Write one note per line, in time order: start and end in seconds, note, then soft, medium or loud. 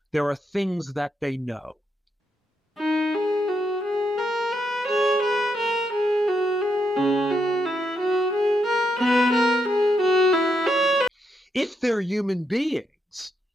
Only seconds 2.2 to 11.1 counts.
2.78 3.11 D#4 medium
3.14 3.49 G#4 medium
3.48 3.83 F#4 medium
3.84 4.17 G#4 medium
4.18 4.53 A#4 medium
4.52 4.87 B4 medium
4.87 5.20 G#4 medium
4.87 5.22 C#5 medium
5.22 5.57 B4 medium
5.57 5.92 A#4 medium
5.93 6.27 G#4 medium
6.28 6.62 F#4 medium
6.61 6.96 G#4 medium
6.97 7.29 C#3 medium
6.97 7.31 C#4 medium
7.31 7.65 F#4 medium
7.65 7.99 E4 medium
7.99 8.32 F#4 medium
8.33 8.66 G#4 medium
8.66 8.99 A#4 medium
8.99 9.30 B3 medium
8.99 9.32 B4 medium
9.33 9.66 A#4 medium
9.68 10.00 G#4 medium
10.01 10.33 F#4 loud
10.33 10.67 E4 medium
10.67 11.00 C#5 medium
11.00 11.08 B4 medium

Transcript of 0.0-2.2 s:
There are things that they know.